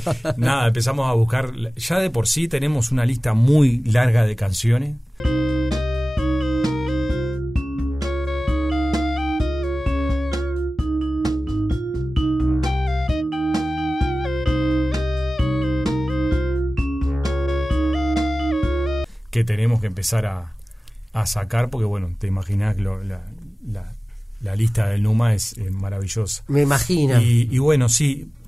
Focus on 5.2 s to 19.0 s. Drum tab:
HH |xxxxxxxxxx|xxxxxxxxxx|xxxxxxxxxx|xxxxxxxxxx|
SD |--o---oo--|--o---o--o|-oo---oo-o|--o---o-o-|
BD |o---o---o-|o---o---o-|oo--o---o-|o---o---o-|

HH |xxxxxxxxxx|xxxxxxxxxx|
SD |--o---o---|-ooo--o---|
BD |o---o---o-|o---o---o-|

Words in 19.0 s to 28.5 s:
que tenemos que empezar a, a sacar, porque, bueno, te imaginas lo, la, la, la lista del Numa es eh, maravillosa. me imagino. Y, y bueno, sí,